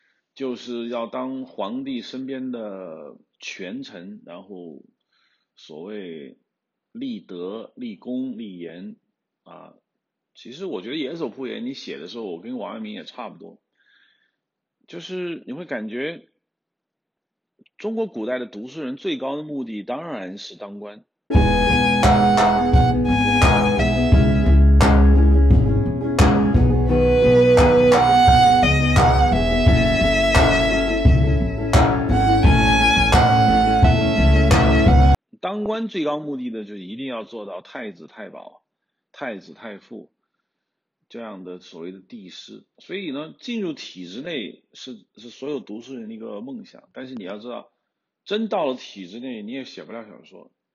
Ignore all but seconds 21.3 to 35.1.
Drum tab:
CP |--xx--x-|--x---x-|--xx--x-|--x---x-|
BD |o-o-o-o-|o-o-o-oo|--o-o-o-|o-o-o-o-|

CP |--x---x-|
BD |o-o-o-oo|